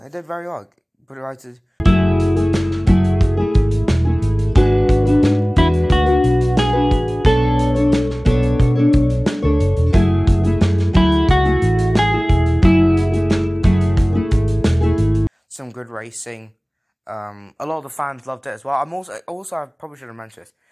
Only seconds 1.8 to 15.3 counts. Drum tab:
HH |x-xxx-xxx-xxx-xx|x-xxx-xxxxxxx-xx|x-xxx-xxx-xxx-xx|x-xxxxxxxxxxx-xx|
SD |----oo------o---|----o-------o---|----oo------o---|----oo------o---|
BD |o-----o-o-o-----|o-o---o-o-----o-|o-----o-o-o-----|o-o---o-o-----o-|

HH |x-xxx-xxx-xxxxxx|
SD |----o-------o---|
BD |o-----o-o-o-----|